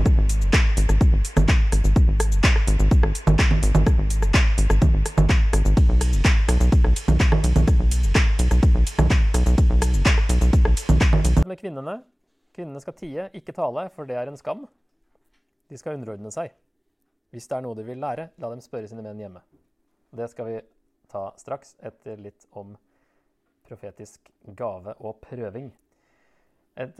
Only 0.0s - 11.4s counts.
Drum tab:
RD |----------------|----------------|----------------|x-x-x-x-x-x-x-x-|
HH |--o---o---o---o-|--o---o---o---o-|--o---o---o---o-|--o---o---o---o-|
SH |x-xxx-xxx-xxx-xx|x-xxx-xxx-xxx-xx|x-xxx-xxx-xxx-xx|x-xxx-xxx-xxx-xx|
CP |----x-------x---|----x-------x---|----x-------x---|----x-------x---|
SD |r---r--r---r--r-|--r--r---r--r---|r--r---r--r---r-|--r---r--r---r--|
CG |-----------O----|-----------O-O-O|--------O--O----|-----------O-O-O|
BD |o---o---o---o---|o---o---o---o---|o---o---o---o---|o---o---o---o---|

RD |x-x-x-x-x-x-x-x-|x-x-x-x-x-x-x-x-|
HH |--o---o---o---o-|--o---o---o---o-|
SH |x-xxx-xxx-xxx-xx|x-xxx-xxx-xxx-xx|
CP |----x-------x---|----x-------x---|
SD |r---r--r---r--r-|--r--r---r--r---|
CG |-----------O----|-----------O-O-O|
BD |o---o---o---o---|o---o---o---o---|